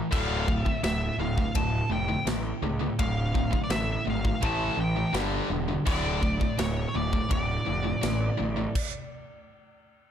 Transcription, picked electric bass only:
0.12 D1
0.83 D1
1.18 D1
1.55 D1
1.89 F1
2.25 A1
2.63 C#2
2.99 D1
3.70 A1
4.07 G#1
4.43 A1
4.77 A1
5.13 G1
5.50 E1
5.87 D1
6.59 D1
6.95 D1
7.31 D1
7.67 F1
8.03 A1
8.40 A1

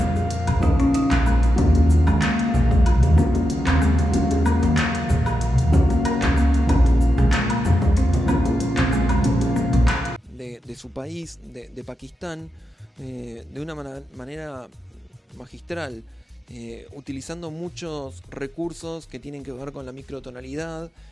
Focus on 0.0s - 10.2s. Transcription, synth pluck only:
0.63 D#4
0.80 C#4
0.95 D#4
1.11 A#3
1.26 G#3
1.58 A#3
2.07 G#3
2.22 A#3
2.54 G#3
2.86 F4
3.18 A#3
3.67 C4
3.82 G#3
4.46 A#3
5.73 F4
5.90 A#3
6.05 A#4
6.22 C#4
6.37 A#3
6.69 A#3
7.18 G#3
7.33 A#3
7.65 G#3
7.97 C4
8.29 A#3
8.78 C4
8.93 G#3
9.56 A#3

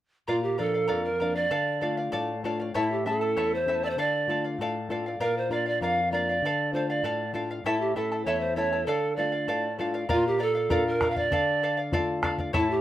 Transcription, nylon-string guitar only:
0.28 A#2
0.59 F3 A#3 D4
0.90 F2
1.20 F3 A#3 D4
1.51 D3
1.82 A3 D4 F4
2.13 A2 D5
2.44 A3 D4 F4 C#5
2.75 A2
3.06 A3 C#4 E4
3.36 E2
3.66 A3 C#4 E4
3.97 D3
4.27 A3 D4 F4
4.58 A2
4.89 A3 D4 F4
5.20 A#2
5.49 A#3 D4 F4
5.81 F2
6.11 A#3 D4 F4
6.42 D3
6.73 A3 D4 F4
7.03 A2
7.33 A3 D4 F4
7.64 A2
7.95 A3 C#4 E4
8.26 E2
8.57 A3 C#4 E4
8.87 D3
9.18 A3 D4 F4
9.48 A2
9.79 A3 D4 F4
10.09 A#2
10.69 A#3 D4 F4
11.31 D3
11.91 A3 D4 F4
12.53 A2

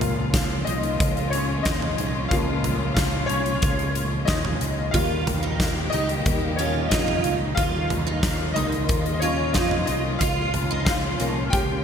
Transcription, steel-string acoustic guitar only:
4.94 F4
5.43 D#4
5.92 D#4
6.59 F4
6.91 F4
7.58 F4
8.07 D#4
8.56 D#4
9.22 F4
9.55 F4
10.21 F4
10.71 D#4
11.20 D#4

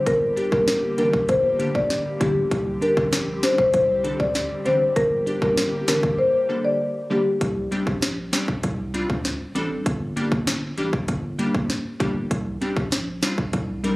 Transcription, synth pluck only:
0.36 D4 G4
0.52 D3 G3 A#3 D4 G4
0.98 D3 G3 A#3 D4 G4
1.59 D3 G3 A#3 D4 G4
2.20 D3 G3 A#3 D4 E4
2.81 D4 G4
2.97 D3 G3 C4 D4 G4
3.43 D3 G3 C4 D4 G4
4.04 D3 G3 C4 D4 A4
4.65 D3 G3 C4 D4 G4
5.26 D4 G4
5.42 D3 G3 A#3 D4 G4
5.88 D3 G3 A#3 D4 G4
6.49 D3 G3 A#3 D4 A4
7.10 D3 G3 A#3 D4 G4
7.71 G3 C4 D4 G4
8.32 G3 C4 D4 G4
8.94 G3 C4 D4 F4
9.55 G3 C4 D4 A4
10.16 G3 A#3 D4 G4
10.77 G3 A#3 D4 G4
11.39 G3 A#3 D4 G4
12.00 G3 A#3 D4 G4
12.61 G3 C4 D4 G4
13.22 G3 C4 D4 F4
13.84 G3 C4 D4 A#4

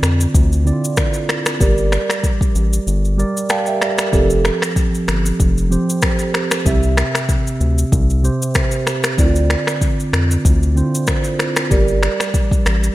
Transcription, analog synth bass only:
0.03 F2
0.34 D2
1.61 G1
2.55 A1
2.87 G1
4.13 F1
5.08 G1
5.40 F1
6.66 C2
7.60 D2
7.92 C2
9.18 D2
10.13 F2
10.45 D2
11.71 G1
12.66 A1

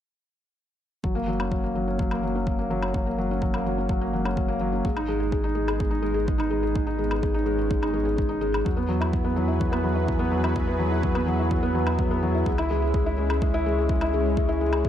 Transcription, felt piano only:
1.04 F#3
1.15 A#3
1.27 F#3
1.40 C#4
1.51 F#3
1.64 A#3
1.75 F#3
1.88 C#4
2.00 F#3
2.12 A#3
2.23 F#3
2.35 C#4
2.47 F#3
2.59 A#3
2.70 F#3
2.83 C#4
2.94 F#3
3.07 A#3
3.18 F#3
3.31 C#4
3.42 F#3
3.54 A#3
3.66 F#3
3.78 C#4
3.91 F#3
4.01 A#3
4.13 F#3
4.25 C#4
4.37 F#3
4.48 A#3
4.61 F#3
4.73 C#4
4.85 G#3
4.96 D#4
5.08 G#3
5.20 G#4
5.32 G#3
5.44 D#4
5.55 G#3
5.68 G#4
5.79 G#3
5.91 D#4
6.02 G#3
6.14 G#4
6.27 G#3
6.38 D#4
6.51 G#3
6.63 G#4
6.75 G#3
6.87 D#4
6.99 G#3
7.11 G#4
7.22 G#3
7.34 D#4
7.46 G#3
7.59 G#4
7.70 G#3
7.82 D#4
7.94 G#3
8.05 G#4
8.16 G#3
8.29 D#4
8.41 G#3
8.52 G#4
8.65 F#3
8.77 B3
8.89 F#3
9.00 E4
9.13 F#3
9.25 B3
9.36 F#3
9.48 E4
9.60 F#3
9.72 B3
9.84 F#3
9.95 E4
10.07 F#3
10.19 B3
10.31 F#3
10.44 E4
10.55 F#3
10.67 B3
10.79 F#3
10.92 E4
11.02 F#3
11.15 B3
11.27 F#3
11.39 E4
11.51 F#3
11.63 B3
11.75 F#3
11.87 E4
11.99 F#3
12.11 B3
12.23 F#3
12.35 E4
12.46 G#3
12.59 E4
12.70 G#3
12.82 G#4
12.94 G#3
13.06 E4
13.18 G#3
13.29 G#4
13.42 G#3
13.54 E4
13.66 G#3
13.79 G#4
13.90 G#3
14.02 E4
14.14 G#3
14.26 G#4
14.38 G#3
14.49 E4
14.61 G#3
14.73 G#4
14.84 G#3

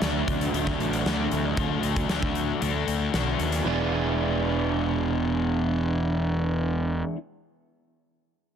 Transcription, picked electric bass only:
0.02 D2
0.28 D2
0.54 D2
0.80 A1
1.05 D2
1.32 D2
1.57 D2
1.84 D2
2.10 D2
2.62 D2
2.88 D2
3.14 B1
3.40 D#2
3.66 E1

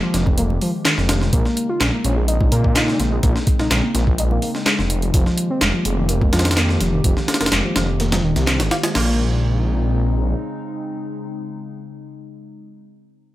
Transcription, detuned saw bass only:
0.14 F1
0.98 F1
1.33 A#1
1.81 A#1
2.05 A#1
2.52 A#2
3.00 A#1
3.23 A#1
3.60 A#1
3.71 A#1
3.95 A#1
4.79 F1
5.14 F1
5.62 F1
5.85 F1
6.33 F2
6.81 F1
7.04 F1
7.41 F1
7.52 F1
7.76 F1
8.24 D#1
8.36 C2
8.60 G#1
8.95 A#1

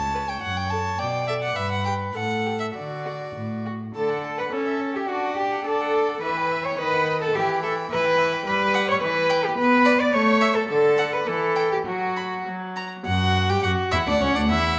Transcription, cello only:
Already playing: C#2
0.43 F#2
0.99 B2
1.56 G2
2.15 A2
2.75 D3
3.36 A2
3.95 A4
4.39 B4
4.52 A4
4.96 G4
5.09 F#4
5.37 G4
5.66 A4
6.22 B4
6.65 C#5
6.79 B4
7.22 A4
7.36 G4
7.63 A4
7.91 B4
8.46 B4
8.89 C#5
9.02 B4
9.45 G4
9.58 B4
10.01 D5
10.13 C#5
10.56 A4
10.69 A4
11.13 B4
11.27 A4
11.72 G4
11.86 F#4
13.06 F#2
13.50 G2
13.64 F#2
13.93 E2
14.07 D2
14.21 C#2
14.36 D2
14.50 E2

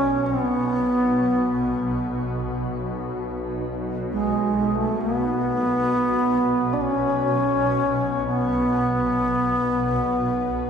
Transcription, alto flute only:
Already playing: C#4
0.26 B3
4.12 G#3
4.75 A3
5.01 B3
6.73 D4
6.82 C#4
8.27 B3

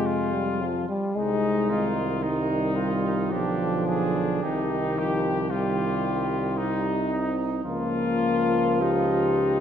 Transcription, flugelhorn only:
Already playing: F4
1.15 D#4
2.22 D#4
2.76 F4
3.31 G4
3.87 G#4
4.42 G4
5.49 G4
6.57 D#4
7.64 F4

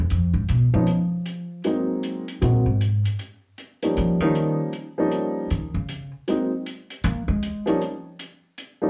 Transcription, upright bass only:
Already playing: E2
0.11 F2
0.34 G#2
0.49 B2
0.74 F3
2.42 A#2
2.66 G#2
3.98 F3
4.20 D#3
5.51 D#3
5.74 C#3
7.04 A#3
7.28 G#3

